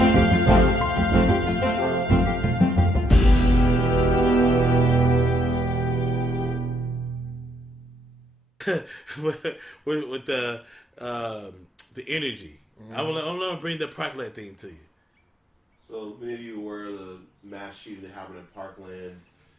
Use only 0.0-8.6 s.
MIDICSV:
0, 0, Header, 1, 13, 480
1, 0, Start_track
1, 0, Tempo, 650759
1, 356, Time_signature, 4, 2, 24, 8
1, 6346, End_track
2, 0, Start_track
2, 0, Title_t, "Music box"
2, 0, Program_c, 0, 10
2, 599, Note_on_c, 0, 84, 53
2, 601, Note_on_c, 0, 96, 86
2, 2021, Note_off_c, 0, 84, 0
2, 2022, Note_off_c, 0, 96, 0
2, 6346, End_track
3, 0, Start_track
3, 0, Title_t, "Violin section"
3, 0, Program_c, 1, 48
3, 0, Note_on_c, 1, 89, 61
3, 0, Note_on_c, 1, 91, 65
3, 0, Note_on_c, 1, 96, 62
3, 409, Note_off_c, 1, 96, 0
3, 409, Note_on_c, 1, 95, 62
3, 1049, Note_off_c, 1, 95, 0
3, 2021, Note_off_c, 1, 91, 0
3, 2022, Note_off_c, 1, 89, 0
3, 2290, Note_on_c, 1, 88, 52
3, 2290, Note_on_c, 1, 89, 49
3, 3462, Note_off_c, 1, 89, 0
3, 3941, Note_off_c, 1, 88, 0
3, 6346, End_track
4, 0, Start_track
4, 0, Title_t, "Violin section"
4, 0, Program_c, 2, 48
4, 0, Note_on_c, 2, 77, 92
4, 2146, Note_off_c, 2, 77, 0
4, 2289, Note_on_c, 2, 79, 67
4, 4757, Note_off_c, 2, 79, 0
4, 6346, End_track
5, 0, Start_track
5, 0, Title_t, "Violin section"
5, 0, Program_c, 3, 48
5, 0, Note_on_c, 3, 60, 93
5, 104, Note_off_c, 3, 60, 0
5, 115, Note_on_c, 3, 67, 70
5, 163, Note_off_c, 3, 67, 0
5, 238, Note_on_c, 3, 65, 72
5, 285, Note_off_c, 3, 65, 0
5, 361, Note_on_c, 3, 60, 91
5, 469, Note_off_c, 3, 60, 0
5, 712, Note_on_c, 3, 67, 58
5, 760, Note_off_c, 3, 67, 0
5, 833, Note_on_c, 3, 60, 76
5, 945, Note_off_c, 3, 60, 0
5, 950, Note_on_c, 3, 67, 62
5, 999, Note_off_c, 3, 67, 0
5, 1078, Note_on_c, 3, 65, 67
5, 1126, Note_off_c, 3, 65, 0
5, 1192, Note_on_c, 3, 60, 84
5, 1305, Note_off_c, 3, 60, 0
5, 1548, Note_on_c, 3, 60, 73
5, 1665, Note_off_c, 3, 60, 0
5, 1665, Note_on_c, 3, 67, 52
5, 1717, Note_off_c, 3, 67, 0
5, 1790, Note_on_c, 3, 65, 53
5, 1841, Note_off_c, 3, 65, 0
5, 1918, Note_on_c, 3, 60, 59
5, 2036, Note_off_c, 3, 60, 0
5, 2045, Note_on_c, 3, 67, 43
5, 2095, Note_off_c, 3, 67, 0
5, 2172, Note_on_c, 3, 65, 48
5, 2220, Note_off_c, 3, 65, 0
5, 2290, Note_on_c, 3, 67, 64
5, 4759, Note_off_c, 3, 67, 0
5, 6346, End_track
6, 0, Start_track
6, 0, Title_t, "French horn section"
6, 0, Program_c, 4, 60
6, 365, Note_on_c, 4, 57, 81
6, 368, Note_on_c, 4, 67, 79
6, 528, Note_off_c, 4, 57, 0
6, 530, Note_off_c, 4, 67, 0
6, 1320, Note_on_c, 4, 67, 70
6, 1325, Note_on_c, 4, 57, 69
6, 1487, Note_off_c, 4, 67, 0
6, 1490, Note_off_c, 4, 57, 0
6, 2294, Note_on_c, 4, 59, 74
6, 2296, Note_on_c, 4, 67, 63
6, 4763, Note_off_c, 4, 59, 0
6, 4765, Note_off_c, 4, 67, 0
6, 6346, End_track
7, 0, Start_track
7, 0, Title_t, "Viola section"
7, 0, Program_c, 5, 48
7, 0, Note_on_c, 5, 57, 87
7, 107, Note_off_c, 5, 57, 0
7, 118, Note_on_c, 5, 57, 78
7, 166, Note_off_c, 5, 57, 0
7, 241, Note_on_c, 5, 57, 66
7, 288, Note_off_c, 5, 57, 0
7, 354, Note_on_c, 5, 57, 96
7, 465, Note_off_c, 5, 57, 0
7, 713, Note_on_c, 5, 57, 68
7, 761, Note_off_c, 5, 57, 0
7, 830, Note_on_c, 5, 57, 86
7, 941, Note_off_c, 5, 57, 0
7, 950, Note_on_c, 5, 57, 57
7, 999, Note_off_c, 5, 57, 0
7, 1085, Note_on_c, 5, 57, 60
7, 1131, Note_off_c, 5, 57, 0
7, 1200, Note_on_c, 5, 57, 80
7, 1310, Note_off_c, 5, 57, 0
7, 1561, Note_on_c, 5, 57, 60
7, 1669, Note_off_c, 5, 57, 0
7, 1677, Note_on_c, 5, 57, 53
7, 1727, Note_off_c, 5, 57, 0
7, 1798, Note_on_c, 5, 57, 53
7, 1848, Note_off_c, 5, 57, 0
7, 1916, Note_on_c, 5, 57, 60
7, 2035, Note_off_c, 5, 57, 0
7, 2046, Note_on_c, 5, 57, 49
7, 2096, Note_off_c, 5, 57, 0
7, 2170, Note_on_c, 5, 57, 40
7, 2218, Note_off_c, 5, 57, 0
7, 2294, Note_on_c, 5, 59, 68
7, 4763, Note_off_c, 5, 59, 0
7, 6346, End_track
8, 0, Start_track
8, 0, Title_t, "Trombone section"
8, 0, Program_c, 6, 61
8, 338, Note_on_c, 6, 48, 79
8, 340, Note_on_c, 6, 53, 89
8, 510, Note_off_c, 6, 48, 0
8, 512, Note_off_c, 6, 53, 0
8, 1317, Note_on_c, 6, 53, 67
8, 1318, Note_on_c, 6, 48, 67
8, 1485, Note_off_c, 6, 53, 0
8, 1486, Note_off_c, 6, 48, 0
8, 2294, Note_on_c, 6, 47, 77
8, 2300, Note_on_c, 6, 52, 73
8, 4763, Note_off_c, 6, 47, 0
8, 4769, Note_off_c, 6, 52, 0
8, 6346, End_track
9, 0, Start_track
9, 0, Title_t, "Cello section"
9, 0, Program_c, 7, 48
9, 105, Note_on_c, 7, 41, 80
9, 155, Note_off_c, 7, 41, 0
9, 224, Note_on_c, 7, 41, 68
9, 274, Note_off_c, 7, 41, 0
9, 347, Note_on_c, 7, 41, 90
9, 397, Note_off_c, 7, 41, 0
9, 704, Note_on_c, 7, 41, 65
9, 754, Note_off_c, 7, 41, 0
9, 818, Note_on_c, 7, 41, 93
9, 869, Note_off_c, 7, 41, 0
9, 937, Note_on_c, 7, 41, 63
9, 989, Note_off_c, 7, 41, 0
9, 1055, Note_on_c, 7, 41, 61
9, 1107, Note_off_c, 7, 41, 0
9, 1176, Note_on_c, 7, 41, 79
9, 1228, Note_off_c, 7, 41, 0
9, 1542, Note_on_c, 7, 41, 75
9, 1593, Note_off_c, 7, 41, 0
9, 1664, Note_on_c, 7, 41, 49
9, 1716, Note_off_c, 7, 41, 0
9, 1794, Note_on_c, 7, 41, 52
9, 1845, Note_off_c, 7, 41, 0
9, 1914, Note_on_c, 7, 41, 68
9, 1966, Note_off_c, 7, 41, 0
9, 2041, Note_on_c, 7, 41, 46
9, 2091, Note_off_c, 7, 41, 0
9, 2160, Note_on_c, 7, 41, 38
9, 2210, Note_off_c, 7, 41, 0
9, 2283, Note_on_c, 7, 40, 67
9, 4752, Note_off_c, 7, 40, 0
9, 6346, End_track
10, 0, Start_track
10, 0, Title_t, "Double bass section"
10, 0, Program_c, 8, 48
10, 109, Note_on_c, 8, 29, 75
10, 158, Note_off_c, 8, 29, 0
10, 351, Note_on_c, 8, 29, 96
10, 399, Note_off_c, 8, 29, 0
10, 828, Note_on_c, 8, 29, 86
10, 877, Note_off_c, 8, 29, 0
10, 1066, Note_on_c, 8, 29, 68
10, 1116, Note_off_c, 8, 29, 0
10, 1557, Note_on_c, 8, 29, 79
10, 1606, Note_off_c, 8, 29, 0
10, 1795, Note_on_c, 8, 29, 54
10, 1846, Note_off_c, 8, 29, 0
10, 2044, Note_on_c, 8, 29, 45
10, 2094, Note_off_c, 8, 29, 0
10, 2287, Note_on_c, 8, 28, 76
10, 4756, Note_off_c, 8, 28, 0
10, 6346, End_track
11, 0, Start_track
11, 0, Title_t, "Impact"
11, 0, Program_c, 10, 103
11, 2293, Note_on_c, 10, 60, 88
11, 4791, Note_off_c, 10, 60, 0
11, 6346, End_track
12, 0, Start_track
12, 0, Title_t, "Taiko and cinematic ensemble drums"
12, 115, Note_on_c, 9, 43, 70
12, 188, Note_off_c, 9, 43, 0
12, 353, Note_on_c, 9, 41, 99
12, 427, Note_off_c, 9, 41, 0
12, 591, Note_on_c, 9, 43, 57
12, 665, Note_off_c, 9, 43, 0
12, 713, Note_on_c, 9, 43, 57
12, 787, Note_off_c, 9, 43, 0
12, 832, Note_on_c, 9, 41, 82
12, 905, Note_off_c, 9, 41, 0
12, 1557, Note_on_c, 9, 41, 81
12, 1631, Note_off_c, 9, 41, 0
12, 1803, Note_on_c, 9, 47, 89
12, 1876, Note_off_c, 9, 47, 0
12, 1922, Note_on_c, 9, 48, 86
12, 1996, Note_off_c, 9, 48, 0
12, 2051, Note_on_c, 9, 45, 100
12, 2125, Note_off_c, 9, 45, 0
12, 2176, Note_on_c, 9, 43, 82
12, 2250, Note_off_c, 9, 43, 0
12, 2301, Note_on_c, 9, 41, 99
12, 2374, Note_off_c, 9, 41, 0
12, 6346, End_track
13, 0, Start_track
13, 0, Title_t, "Drums"
13, 2288, Note_on_c, 9, 35, 80
13, 2288, Note_on_c, 9, 49, 74
13, 2362, Note_off_c, 9, 35, 0
13, 2362, Note_off_c, 9, 49, 0
13, 6346, End_track
0, 0, End_of_file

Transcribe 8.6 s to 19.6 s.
with, with, with the um, the energy. I want to I want to bring the Parkland thing to you. So many of you were the mass shooting that happened in Parkland,